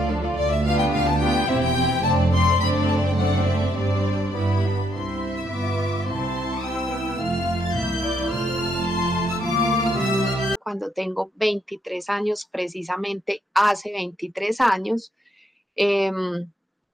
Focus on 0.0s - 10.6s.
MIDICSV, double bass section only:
0, 0, Header, 1, 2, 480
1, 0, Start_track
1, 0, Key_signature, 0, "major"
1, 0, Tempo, 558659
1, 320, Time_signature, 2, 2, 24, 8
1, 2723, Tempo, 591133
1, 4163, Tempo, 567644
1, 5603, Tempo, 557621
1, 8968, End_track
2, 0, Start_track
2, 0, Title_t, "Double bass section"
2, 0, Program_c, 0, 48
2, 0, Note_on_c, 0, 38, 57
2, 302, Note_off_c, 0, 38, 0
2, 321, Note_on_c, 0, 38, 69
2, 742, Note_off_c, 0, 38, 0
2, 803, Note_on_c, 0, 38, 75
2, 1219, Note_off_c, 0, 38, 0
2, 1276, Note_on_c, 0, 28, 75
2, 1699, Note_off_c, 0, 28, 0
2, 1755, Note_on_c, 0, 29, 74
2, 2178, Note_off_c, 0, 29, 0
2, 2233, Note_on_c, 0, 30, 66
2, 3163, Note_off_c, 0, 30, 0
2, 3199, Note_on_c, 0, 31, 49
2, 3672, Note_off_c, 0, 31, 0
2, 3682, Note_on_c, 0, 31, 49
2, 3992, Note_off_c, 0, 31, 0
2, 4167, Note_on_c, 0, 36, 41
2, 4614, Note_off_c, 0, 36, 0
2, 4646, Note_on_c, 0, 31, 47
2, 5115, Note_off_c, 0, 31, 0
2, 5127, Note_on_c, 0, 36, 42
2, 6089, Note_off_c, 0, 36, 0
2, 6090, Note_on_c, 0, 29, 51
2, 6556, Note_off_c, 0, 29, 0
2, 6567, Note_on_c, 0, 36, 55
2, 7044, Note_on_c, 0, 29, 59
2, 7049, Note_off_c, 0, 36, 0
2, 8004, Note_off_c, 0, 29, 0
2, 8006, Note_on_c, 0, 38, 63
2, 8470, Note_off_c, 0, 38, 0
2, 8478, Note_on_c, 0, 36, 71
2, 8963, Note_off_c, 0, 36, 0
2, 8968, End_track
0, 0, End_of_file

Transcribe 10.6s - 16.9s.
cuando tengo 23 años, precisamente hace 23 años. Em,